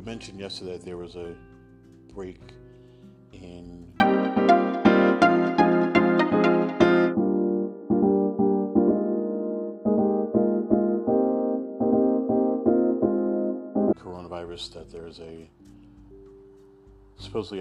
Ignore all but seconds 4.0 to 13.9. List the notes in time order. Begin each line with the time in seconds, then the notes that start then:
4.00 G3 A#3 C4 D#4 G4 G5
4.36 G3 A#3 C4 D#4 G4
4.49 F4 F5
4.85 G3 A#3 C4 D#4 F4
5.22 F3 G#3 C4 D#4 F4 F5
5.58 F3 G#3 C4 D#4 F4 G#4 G#5
5.95 F3 G#3 C4 D#4 F4 F5
6.19 D#4 D#5
6.31 F3 G#3 C4 D#4 G#4
6.44 F4 F5
6.80 F3 G#3 C4 D#4 F4
7.17 G3 A#3 D4 F4
7.90 G3 A#3 D4 F4
8.02 G3 A#3 D4 G4
8.39 G3 A#3 D4 G4
8.75 G3 A#3 D4 F4
8.87 G#3 A#3 D#4 F4
9.85 G#3 A#3 D#4 G#4
9.97 G#3 A#3 D#4 G4
10.34 G#3 A#3 D#4 F4
10.70 G#3 A#3 D#4 F4
11.07 A#3 C4 D#4 G4
11.80 A#3 C4 D#4 G4
11.92 A#3 C4 D#4 G4
12.29 A#3 C4 D#4 G4
12.65 A#3 C4 D#4 F4
13.02 G#3 C4 D#4 F4
13.75 G#3 C4 D#4 G4
13.87 G#3 C4 D#4 F4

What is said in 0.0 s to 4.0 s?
mentioned yesterday that there was a break in